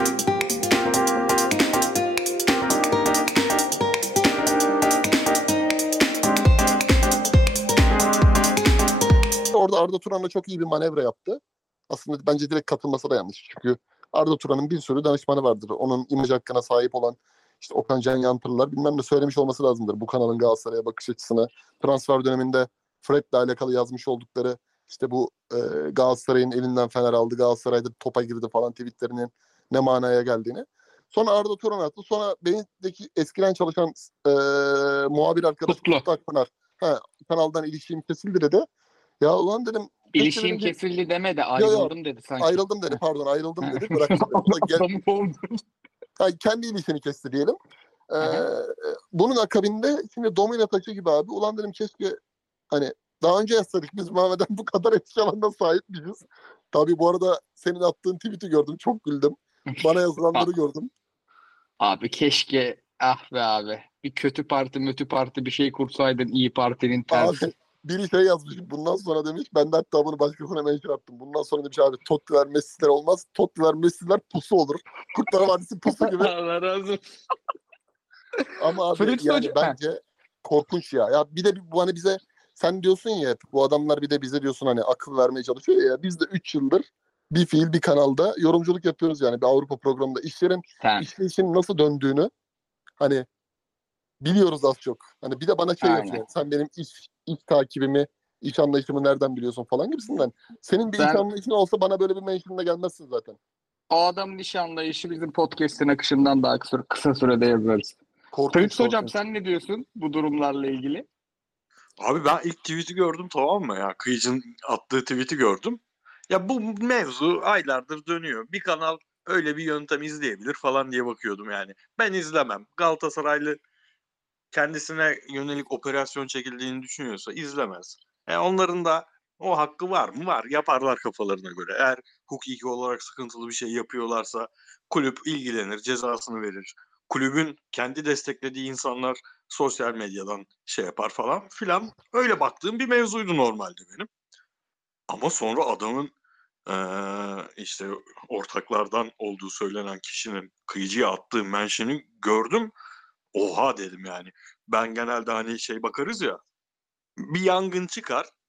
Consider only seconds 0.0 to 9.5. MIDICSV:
0, 0, Header, 1, 6, 480
1, 0, Start_track
1, 0, Tempo, 441176
1, 1260, Time_signature, 4, 2, 24, 8
1, 10376, End_track
2, 0, Start_track
2, 0, Title_t, "Ambient pad"
2, 0, Program_c, 0, 92
2, 0, Note_on_c, 0, 67, 85
2, 0, Note_on_c, 0, 70, 73
2, 0, Note_on_c, 0, 72, 77
2, 0, Note_on_c, 0, 77, 92
2, 2905, Note_off_c, 0, 67, 0
2, 2905, Note_off_c, 0, 72, 0
2, 2905, Note_off_c, 0, 77, 0
2, 2941, Note_on_c, 0, 72, 76
2, 2941, Note_on_c, 0, 74, 76
2, 2941, Note_on_c, 0, 79, 90
2, 6738, Note_off_c, 0, 70, 0
2, 6742, Note_off_c, 0, 72, 0
2, 6778, Note_on_c, 0, 56, 85
2, 6778, Note_on_c, 0, 72, 78
2, 10376, Note_off_c, 0, 56, 0
2, 10376, Note_off_c, 0, 72, 0
2, 10376, Note_off_c, 0, 74, 0
2, 10376, Note_off_c, 0, 79, 0
2, 10376, End_track
3, 0, Start_track
3, 0, Title_t, "Nylon-string guitar"
3, 0, Program_c, 1, 24
3, 297, Note_on_c, 1, 67, 91
3, 502, Note_off_c, 1, 67, 0
3, 683, Note_on_c, 1, 65, 93
3, 938, Note_off_c, 1, 65, 0
3, 1647, Note_on_c, 1, 63, 83
3, 1901, Note_off_c, 1, 63, 0
3, 2127, Note_on_c, 1, 65, 90
3, 3105, Note_off_c, 1, 65, 0
3, 3180, Note_on_c, 1, 70, 96
3, 3442, Note_off_c, 1, 70, 0
3, 3659, Note_on_c, 1, 70, 93
3, 3921, Note_off_c, 1, 70, 0
3, 4141, Note_on_c, 1, 70, 91
3, 4344, Note_off_c, 1, 70, 0
3, 4525, Note_on_c, 1, 67, 91
3, 4779, Note_off_c, 1, 67, 0
3, 5486, Note_on_c, 1, 63, 88
3, 5740, Note_off_c, 1, 63, 0
3, 5966, Note_on_c, 1, 63, 93
3, 6945, Note_off_c, 1, 63, 0
3, 7018, Note_on_c, 1, 72, 94
3, 7281, Note_off_c, 1, 72, 0
3, 7501, Note_on_c, 1, 72, 92
3, 7762, Note_off_c, 1, 72, 0
3, 7981, Note_on_c, 1, 72, 89
3, 8184, Note_off_c, 1, 72, 0
3, 8366, Note_on_c, 1, 70, 96
3, 8620, Note_off_c, 1, 70, 0
3, 9324, Note_on_c, 1, 68, 91
3, 9579, Note_off_c, 1, 68, 0
3, 9805, Note_on_c, 1, 70, 97
3, 10376, Note_off_c, 1, 70, 0
3, 10376, End_track
4, 0, Start_track
4, 0, Title_t, "Grand piano"
4, 0, Program_c, 2, 0
4, 781, Note_on_c, 2, 58, 83
4, 781, Note_on_c, 2, 60, 73
4, 781, Note_on_c, 2, 65, 75
4, 781, Note_on_c, 2, 67, 89
4, 904, Note_off_c, 2, 60, 0
4, 905, Note_off_c, 2, 58, 0
4, 905, Note_off_c, 2, 65, 0
4, 905, Note_off_c, 2, 67, 0
4, 926, Note_on_c, 2, 58, 73
4, 926, Note_on_c, 2, 60, 68
4, 926, Note_on_c, 2, 70, 82
4, 927, Note_on_c, 2, 65, 70
4, 1002, Note_off_c, 2, 58, 0
4, 1002, Note_off_c, 2, 60, 0
4, 1002, Note_off_c, 2, 65, 0
4, 1002, Note_off_c, 2, 70, 0
4, 1021, Note_on_c, 2, 60, 69
4, 1021, Note_on_c, 2, 67, 87
4, 1022, Note_on_c, 2, 58, 78
4, 1022, Note_on_c, 2, 65, 71
4, 1372, Note_off_c, 2, 58, 0
4, 1372, Note_off_c, 2, 60, 0
4, 1372, Note_off_c, 2, 65, 0
4, 1372, Note_off_c, 2, 67, 0
4, 1406, Note_on_c, 2, 58, 95
4, 1406, Note_on_c, 2, 65, 87
4, 1406, Note_on_c, 2, 67, 98
4, 1407, Note_on_c, 2, 60, 85
4, 1543, Note_off_c, 2, 58, 0
4, 1543, Note_off_c, 2, 65, 0
4, 1543, Note_off_c, 2, 67, 0
4, 1544, Note_off_c, 2, 60, 0
4, 1885, Note_on_c, 2, 67, 100
4, 1886, Note_on_c, 2, 58, 85
4, 1886, Note_on_c, 2, 60, 79
4, 1886, Note_on_c, 2, 65, 80
4, 1962, Note_off_c, 2, 58, 0
4, 1962, Note_off_c, 2, 60, 0
4, 1962, Note_off_c, 2, 65, 0
4, 1962, Note_off_c, 2, 67, 0
4, 2699, Note_on_c, 2, 60, 80
4, 2699, Note_on_c, 2, 65, 74
4, 2699, Note_on_c, 2, 67, 86
4, 2700, Note_on_c, 2, 58, 81
4, 2823, Note_off_c, 2, 67, 0
4, 2824, Note_off_c, 2, 58, 0
4, 2824, Note_off_c, 2, 60, 0
4, 2824, Note_off_c, 2, 65, 0
4, 2844, Note_on_c, 2, 65, 70
4, 2845, Note_on_c, 2, 58, 75
4, 2845, Note_on_c, 2, 60, 74
4, 2845, Note_on_c, 2, 70, 85
4, 2922, Note_off_c, 2, 58, 0
4, 2922, Note_off_c, 2, 60, 0
4, 2922, Note_off_c, 2, 65, 0
4, 2922, Note_off_c, 2, 70, 0
4, 2938, Note_on_c, 2, 62, 73
4, 2938, Note_on_c, 2, 63, 76
4, 2939, Note_on_c, 2, 58, 79
4, 2939, Note_on_c, 2, 67, 90
4, 3290, Note_off_c, 2, 58, 0
4, 3290, Note_off_c, 2, 62, 0
4, 3290, Note_off_c, 2, 63, 0
4, 3290, Note_off_c, 2, 67, 0
4, 3325, Note_on_c, 2, 58, 94
4, 3325, Note_on_c, 2, 63, 88
4, 3325, Note_on_c, 2, 67, 102
4, 3326, Note_on_c, 2, 62, 84
4, 3463, Note_off_c, 2, 58, 0
4, 3463, Note_off_c, 2, 62, 0
4, 3463, Note_off_c, 2, 63, 0
4, 3463, Note_off_c, 2, 67, 0
4, 3804, Note_on_c, 2, 62, 80
4, 3804, Note_on_c, 2, 63, 79
4, 3804, Note_on_c, 2, 67, 98
4, 3805, Note_on_c, 2, 58, 88
4, 3881, Note_off_c, 2, 62, 0
4, 3881, Note_off_c, 2, 63, 0
4, 3881, Note_off_c, 2, 67, 0
4, 3882, Note_off_c, 2, 58, 0
4, 4618, Note_on_c, 2, 58, 85
4, 4619, Note_on_c, 2, 62, 80
4, 4619, Note_on_c, 2, 63, 74
4, 4619, Note_on_c, 2, 67, 94
4, 4743, Note_off_c, 2, 58, 0
4, 4743, Note_off_c, 2, 63, 0
4, 4744, Note_off_c, 2, 62, 0
4, 4744, Note_off_c, 2, 67, 0
4, 4764, Note_on_c, 2, 58, 79
4, 4764, Note_on_c, 2, 62, 71
4, 4764, Note_on_c, 2, 63, 72
4, 4764, Note_on_c, 2, 70, 89
4, 4841, Note_off_c, 2, 58, 0
4, 4841, Note_off_c, 2, 62, 0
4, 4841, Note_off_c, 2, 63, 0
4, 4841, Note_off_c, 2, 70, 0
4, 4859, Note_on_c, 2, 58, 82
4, 4859, Note_on_c, 2, 62, 75
4, 4859, Note_on_c, 2, 63, 75
4, 4860, Note_on_c, 2, 67, 91
4, 5210, Note_off_c, 2, 62, 0
4, 5211, Note_off_c, 2, 58, 0
4, 5211, Note_off_c, 2, 63, 0
4, 5211, Note_off_c, 2, 67, 0
4, 5245, Note_on_c, 2, 58, 89
4, 5245, Note_on_c, 2, 62, 87
4, 5245, Note_on_c, 2, 63, 86
4, 5245, Note_on_c, 2, 67, 105
4, 5382, Note_off_c, 2, 62, 0
4, 5382, Note_off_c, 2, 67, 0
4, 5383, Note_off_c, 2, 58, 0
4, 5383, Note_off_c, 2, 63, 0
4, 5724, Note_on_c, 2, 58, 86
4, 5724, Note_on_c, 2, 62, 79
4, 5724, Note_on_c, 2, 63, 84
4, 5724, Note_on_c, 2, 67, 94
4, 5801, Note_off_c, 2, 58, 0
4, 5801, Note_off_c, 2, 62, 0
4, 5801, Note_off_c, 2, 63, 0
4, 5801, Note_off_c, 2, 67, 0
4, 6780, Note_on_c, 2, 62, 68
4, 6781, Note_on_c, 2, 56, 69
4, 6781, Note_on_c, 2, 60, 69
4, 6781, Note_on_c, 2, 67, 83
4, 6954, Note_off_c, 2, 56, 0
4, 6954, Note_off_c, 2, 60, 0
4, 6954, Note_off_c, 2, 62, 0
4, 6954, Note_off_c, 2, 67, 0
4, 7165, Note_on_c, 2, 56, 96
4, 7165, Note_on_c, 2, 60, 85
4, 7165, Note_on_c, 2, 62, 82
4, 7165, Note_on_c, 2, 67, 101
4, 7303, Note_off_c, 2, 56, 0
4, 7303, Note_off_c, 2, 60, 0
4, 7303, Note_off_c, 2, 62, 0
4, 7303, Note_off_c, 2, 67, 0
4, 7645, Note_on_c, 2, 60, 80
4, 7645, Note_on_c, 2, 62, 81
4, 7646, Note_on_c, 2, 56, 85
4, 7646, Note_on_c, 2, 67, 97
4, 7722, Note_off_c, 2, 56, 0
4, 7722, Note_off_c, 2, 60, 0
4, 7722, Note_off_c, 2, 62, 0
4, 7722, Note_off_c, 2, 67, 0
4, 8459, Note_on_c, 2, 56, 86
4, 8460, Note_on_c, 2, 60, 78
4, 8460, Note_on_c, 2, 62, 78
4, 8460, Note_on_c, 2, 67, 98
4, 8584, Note_off_c, 2, 56, 0
4, 8584, Note_off_c, 2, 60, 0
4, 8584, Note_off_c, 2, 62, 0
4, 8584, Note_off_c, 2, 67, 0
4, 8605, Note_on_c, 2, 56, 77
4, 8605, Note_on_c, 2, 60, 73
4, 8605, Note_on_c, 2, 62, 73
4, 8605, Note_on_c, 2, 68, 88
4, 8682, Note_off_c, 2, 56, 0
4, 8682, Note_off_c, 2, 60, 0
4, 8682, Note_off_c, 2, 62, 0
4, 8682, Note_off_c, 2, 68, 0
4, 8699, Note_on_c, 2, 56, 80
4, 8699, Note_on_c, 2, 60, 77
4, 8699, Note_on_c, 2, 62, 74
4, 8699, Note_on_c, 2, 67, 91
4, 9050, Note_off_c, 2, 67, 0
4, 9051, Note_off_c, 2, 56, 0
4, 9051, Note_off_c, 2, 60, 0
4, 9051, Note_off_c, 2, 62, 0
4, 9085, Note_on_c, 2, 56, 98
4, 9085, Note_on_c, 2, 60, 87
4, 9085, Note_on_c, 2, 62, 87
4, 9086, Note_on_c, 2, 67, 106
4, 9223, Note_off_c, 2, 56, 0
4, 9223, Note_off_c, 2, 60, 0
4, 9223, Note_off_c, 2, 62, 0
4, 9223, Note_off_c, 2, 67, 0
4, 9565, Note_on_c, 2, 56, 90
4, 9565, Note_on_c, 2, 60, 83
4, 9565, Note_on_c, 2, 62, 81
4, 9565, Note_on_c, 2, 67, 100
4, 9642, Note_off_c, 2, 56, 0
4, 9642, Note_off_c, 2, 60, 0
4, 9642, Note_off_c, 2, 62, 0
4, 9642, Note_off_c, 2, 67, 0
4, 10376, End_track
5, 0, Start_track
5, 0, Title_t, "FM bass"
5, 0, Program_c, 3, 39
5, 0, Note_on_c, 3, 34, 93
5, 137, Note_off_c, 3, 34, 0
5, 206, Note_on_c, 3, 27, 93
5, 273, Note_off_c, 3, 27, 0
5, 301, Note_on_c, 3, 34, 81
5, 485, Note_off_c, 3, 34, 0
5, 542, Note_on_c, 3, 39, 98
5, 644, Note_off_c, 3, 39, 0
5, 1262, Note_on_c, 3, 39, 105
5, 1647, Note_on_c, 3, 34, 94
5, 1663, Note_off_c, 3, 39, 0
5, 2058, Note_off_c, 3, 34, 0
5, 2127, Note_on_c, 3, 27, 96
5, 2193, Note_off_c, 3, 27, 0
5, 2940, Note_on_c, 3, 36, 87
5, 3043, Note_off_c, 3, 36, 0
5, 3181, Note_on_c, 3, 36, 104
5, 3565, Note_on_c, 3, 31, 93
5, 3582, Note_off_c, 3, 36, 0
5, 3977, Note_off_c, 3, 31, 0
5, 4046, Note_on_c, 3, 31, 98
5, 4113, Note_off_c, 3, 31, 0
5, 4140, Note_on_c, 3, 31, 83
5, 4324, Note_off_c, 3, 31, 0
5, 4381, Note_on_c, 3, 36, 97
5, 4483, Note_off_c, 3, 36, 0
5, 5100, Note_on_c, 3, 36, 101
5, 5486, Note_on_c, 3, 31, 96
5, 5502, Note_off_c, 3, 36, 0
5, 5897, Note_off_c, 3, 31, 0
5, 5966, Note_on_c, 3, 31, 93
5, 6033, Note_off_c, 3, 31, 0
5, 6780, Note_on_c, 3, 29, 90
5, 6883, Note_off_c, 3, 29, 0
5, 7406, Note_on_c, 3, 36, 94
5, 7818, Note_off_c, 3, 36, 0
5, 7886, Note_on_c, 3, 41, 100
5, 7953, Note_off_c, 3, 41, 0
5, 7981, Note_on_c, 3, 36, 85
5, 8165, Note_off_c, 3, 36, 0
5, 8220, Note_on_c, 3, 29, 104
5, 8323, Note_off_c, 3, 29, 0
5, 9805, Note_on_c, 3, 41, 96
5, 9872, Note_off_c, 3, 41, 0
5, 10376, End_track
6, 0, Start_track
6, 0, Title_t, "Drums"
6, 60, Note_on_c, 9, 46, 106
6, 169, Note_off_c, 9, 46, 0
6, 206, Note_on_c, 9, 42, 61
6, 314, Note_off_c, 9, 42, 0
6, 447, Note_on_c, 9, 26, 70
6, 540, Note_on_c, 9, 46, 106
6, 556, Note_off_c, 9, 26, 0
6, 649, Note_off_c, 9, 46, 0
6, 687, Note_on_c, 9, 42, 62
6, 779, Note_on_c, 9, 38, 113
6, 795, Note_off_c, 9, 42, 0
6, 888, Note_off_c, 9, 38, 0
6, 1020, Note_on_c, 9, 46, 112
6, 1129, Note_off_c, 9, 46, 0
6, 1166, Note_on_c, 9, 42, 64
6, 1275, Note_off_c, 9, 42, 0
6, 1407, Note_on_c, 9, 42, 50
6, 1500, Note_on_c, 9, 46, 101
6, 1516, Note_off_c, 9, 42, 0
6, 1609, Note_off_c, 9, 46, 0
6, 1647, Note_on_c, 9, 26, 68
6, 1647, Note_on_c, 9, 42, 60
6, 1741, Note_on_c, 9, 38, 127
6, 1755, Note_off_c, 9, 26, 0
6, 1755, Note_off_c, 9, 42, 0
6, 1849, Note_off_c, 9, 38, 0
6, 1887, Note_on_c, 9, 42, 50
6, 1981, Note_on_c, 9, 46, 106
6, 1996, Note_off_c, 9, 42, 0
6, 2089, Note_off_c, 9, 46, 0
6, 2127, Note_on_c, 9, 42, 64
6, 2236, Note_off_c, 9, 42, 0
6, 2367, Note_on_c, 9, 26, 74
6, 2460, Note_on_c, 9, 46, 101
6, 2475, Note_off_c, 9, 26, 0
6, 2569, Note_off_c, 9, 46, 0
6, 2607, Note_on_c, 9, 42, 64
6, 2701, Note_on_c, 9, 38, 116
6, 2716, Note_off_c, 9, 42, 0
6, 2809, Note_off_c, 9, 38, 0
6, 2940, Note_on_c, 9, 46, 115
6, 3049, Note_off_c, 9, 46, 0
6, 3087, Note_on_c, 9, 26, 55
6, 3087, Note_on_c, 9, 42, 60
6, 3196, Note_off_c, 9, 26, 0
6, 3196, Note_off_c, 9, 42, 0
6, 3327, Note_on_c, 9, 42, 46
6, 3421, Note_on_c, 9, 46, 100
6, 3436, Note_off_c, 9, 42, 0
6, 3530, Note_off_c, 9, 46, 0
6, 3567, Note_on_c, 9, 26, 68
6, 3567, Note_on_c, 9, 42, 59
6, 3660, Note_on_c, 9, 38, 127
6, 3676, Note_off_c, 9, 26, 0
6, 3676, Note_off_c, 9, 42, 0
6, 3769, Note_off_c, 9, 38, 0
6, 3808, Note_on_c, 9, 42, 50
6, 3902, Note_on_c, 9, 46, 108
6, 3916, Note_off_c, 9, 42, 0
6, 4010, Note_off_c, 9, 46, 0
6, 4047, Note_on_c, 9, 42, 63
6, 4156, Note_off_c, 9, 42, 0
6, 4287, Note_on_c, 9, 26, 70
6, 4381, Note_on_c, 9, 46, 102
6, 4396, Note_off_c, 9, 26, 0
6, 4489, Note_off_c, 9, 46, 0
6, 4527, Note_on_c, 9, 42, 66
6, 4621, Note_on_c, 9, 38, 116
6, 4636, Note_off_c, 9, 42, 0
6, 4730, Note_off_c, 9, 38, 0
6, 4861, Note_on_c, 9, 46, 102
6, 4970, Note_off_c, 9, 46, 0
6, 5007, Note_on_c, 9, 42, 59
6, 5115, Note_off_c, 9, 42, 0
6, 5246, Note_on_c, 9, 42, 50
6, 5339, Note_on_c, 9, 46, 96
6, 5355, Note_off_c, 9, 42, 0
6, 5448, Note_off_c, 9, 46, 0
6, 5486, Note_on_c, 9, 26, 64
6, 5486, Note_on_c, 9, 42, 62
6, 5579, Note_on_c, 9, 38, 127
6, 5594, Note_off_c, 9, 26, 0
6, 5594, Note_off_c, 9, 42, 0
6, 5688, Note_off_c, 9, 38, 0
6, 5727, Note_on_c, 9, 42, 54
6, 5820, Note_on_c, 9, 46, 105
6, 5835, Note_off_c, 9, 42, 0
6, 5929, Note_off_c, 9, 46, 0
6, 5966, Note_on_c, 9, 42, 60
6, 6075, Note_off_c, 9, 42, 0
6, 6206, Note_on_c, 9, 26, 66
6, 6300, Note_on_c, 9, 46, 97
6, 6315, Note_off_c, 9, 26, 0
6, 6409, Note_off_c, 9, 46, 0
6, 6447, Note_on_c, 9, 42, 67
6, 6540, Note_on_c, 9, 38, 122
6, 6555, Note_off_c, 9, 42, 0
6, 6649, Note_off_c, 9, 38, 0
6, 6686, Note_on_c, 9, 42, 34
6, 6781, Note_on_c, 9, 46, 105
6, 6795, Note_off_c, 9, 42, 0
6, 6889, Note_off_c, 9, 46, 0
6, 6926, Note_on_c, 9, 26, 52
6, 6926, Note_on_c, 9, 42, 61
6, 7021, Note_on_c, 9, 36, 119
6, 7035, Note_off_c, 9, 26, 0
6, 7035, Note_off_c, 9, 42, 0
6, 7129, Note_off_c, 9, 36, 0
6, 7167, Note_on_c, 9, 42, 50
6, 7261, Note_on_c, 9, 46, 98
6, 7276, Note_off_c, 9, 42, 0
6, 7370, Note_off_c, 9, 46, 0
6, 7407, Note_on_c, 9, 26, 66
6, 7407, Note_on_c, 9, 42, 66
6, 7501, Note_on_c, 9, 36, 118
6, 7501, Note_on_c, 9, 38, 123
6, 7515, Note_off_c, 9, 26, 0
6, 7515, Note_off_c, 9, 42, 0
6, 7609, Note_off_c, 9, 36, 0
6, 7610, Note_off_c, 9, 38, 0
6, 7646, Note_on_c, 9, 42, 53
6, 7741, Note_on_c, 9, 46, 105
6, 7755, Note_off_c, 9, 42, 0
6, 7850, Note_off_c, 9, 46, 0
6, 7887, Note_on_c, 9, 42, 67
6, 7981, Note_on_c, 9, 36, 120
6, 7996, Note_off_c, 9, 42, 0
6, 8090, Note_off_c, 9, 36, 0
6, 8127, Note_on_c, 9, 26, 68
6, 8221, Note_on_c, 9, 46, 98
6, 8236, Note_off_c, 9, 26, 0
6, 8330, Note_off_c, 9, 46, 0
6, 8366, Note_on_c, 9, 42, 64
6, 8461, Note_on_c, 9, 36, 120
6, 8461, Note_on_c, 9, 38, 113
6, 8475, Note_off_c, 9, 42, 0
6, 8569, Note_off_c, 9, 36, 0
6, 8569, Note_off_c, 9, 38, 0
6, 8700, Note_on_c, 9, 46, 108
6, 8809, Note_off_c, 9, 46, 0
6, 8847, Note_on_c, 9, 42, 65
6, 8941, Note_on_c, 9, 36, 117
6, 8955, Note_off_c, 9, 42, 0
6, 9049, Note_off_c, 9, 36, 0
6, 9087, Note_on_c, 9, 42, 52
6, 9180, Note_on_c, 9, 46, 103
6, 9195, Note_off_c, 9, 42, 0
6, 9289, Note_off_c, 9, 46, 0
6, 9326, Note_on_c, 9, 26, 63
6, 9326, Note_on_c, 9, 42, 69
6, 9420, Note_on_c, 9, 36, 112
6, 9420, Note_on_c, 9, 38, 124
6, 9435, Note_off_c, 9, 26, 0
6, 9435, Note_off_c, 9, 42, 0
6, 9529, Note_off_c, 9, 36, 0
6, 9529, Note_off_c, 9, 38, 0
6, 9566, Note_on_c, 9, 42, 55
6, 9659, Note_on_c, 9, 46, 109
6, 9675, Note_off_c, 9, 42, 0
6, 9768, Note_off_c, 9, 46, 0
6, 9805, Note_on_c, 9, 42, 72
6, 9900, Note_on_c, 9, 36, 117
6, 9914, Note_off_c, 9, 42, 0
6, 10009, Note_off_c, 9, 36, 0
6, 10045, Note_on_c, 9, 26, 64
6, 10140, Note_on_c, 9, 46, 108
6, 10154, Note_off_c, 9, 26, 0
6, 10248, Note_off_c, 9, 46, 0
6, 10285, Note_on_c, 9, 42, 70
6, 10376, Note_off_c, 9, 42, 0
6, 10376, End_track
0, 0, End_of_file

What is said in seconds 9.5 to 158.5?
Orada Arda Turan'la çok iyi bir manevra yaptı. Aslında bence direkt katılması da yanlış. Çünkü Arda Turan'ın bir sürü danışmanı vardır. Onun imaj hakkına sahip olan işte Okan Can Yantırlılar bilmem ne söylemiş olması lazımdır. Bu kanalın Galatasaray'a bakış açısını transfer döneminde Fred'le alakalı yazmış oldukları işte bu e, Galatasaray'ın elinden Fener aldı, Galatasaray'da topa girdi falan tweetlerinin ne manaya geldiğini. Sonra Arda Turan attı. Sonra benimdeki eskiden çalışan e, muhabir arkadaşım Kutlu. Kutlu Akpınar. Ha, kanaldan ilişkim kesildi dedi. Ya ulan dedim benim de- kesildi deme de ayrıldım dedi sanki. ayrıldım dedi pardon ayrıldım dedi. Bıraktım gel-. Ha, kendi ilişkini kesti diyelim. Ee, bunun akabinde şimdi domino taşı gibi abi. Ulan dedim keşke hani daha önce yazsadık biz Mehmet'den bu kadar etki alanına sahip miyiz? Tabii bu arada senin attığın tweet'i gördüm. Çok güldüm. Bana yazılanları gördüm. Abi keşke ah be abi. Bir kötü parti mötü parti bir şey kursaydın iyi Parti'nin tersi. Abi biri şey yazmış. Bundan sonra demiş. Ben de hatta bunu başkasına mention attım. Bundan sonra demiş abi Tottiler Messi'ler olmaz. Tottiler Messi'ler pusu olur. Kurtlar Vadisi pusu gibi. Allah razı olsun. Ama abi Fritz yani Hoca- bence korkunç ya. Ya bir de bir- bu hani bize sen diyorsun ya bu adamlar bir de bize diyorsun hani akıl vermeye çalışıyor ya. Biz de 3 yıldır bir fiil bir kanalda yorumculuk yapıyoruz yani bir Avrupa programında. İşlerin Sen. işleyişin nasıl döndüğünü hani biliyoruz az çok. Hani bir de bana şey Aynen. yapıyor. Sen benim iş iş takibimi, iş anlayışımı nereden biliyorsun falan gibisinden. Senin bir Ben- iş anlayışın olsa bana böyle bir mention'da gelmezsin zaten. O adamın iş anlayışı bizim podcast'in akışından daha kısa, kısa sürede yazarız. Korkunç. Kayıps hocam sen ne diyorsun bu durumlarla ilgili? Abi ben ilk tweet'i gördüm tamam mı ya? Kıyıcın attığı tweet'i gördüm. Ya bu mevzu aylardır dönüyor. Bir kanal öyle bir yöntem izleyebilir falan diye bakıyordum yani. Ben izlemem. Galatasaraylı kendisine yönelik operasyon çekildiğini düşünüyorsa izlemez. Yani onların da o hakkı var mı? Var. Yaparlar kafalarına göre. Eğer hukuki olarak sıkıntılı bir şey yapıyorlarsa kulüp ilgilenir, cezasını verir. Kulübün kendi desteklediği insanlar sosyal medyadan şey yapar falan filan. Öyle baktığım bir mevzuydu normalde benim. Ama sonra adamın işte ortaklardan olduğu söylenen kişinin kıyıcıya attığı mention'ı gördüm. Oha dedim yani. Ben genelde hani şey bakarız ya bir yangın çıkar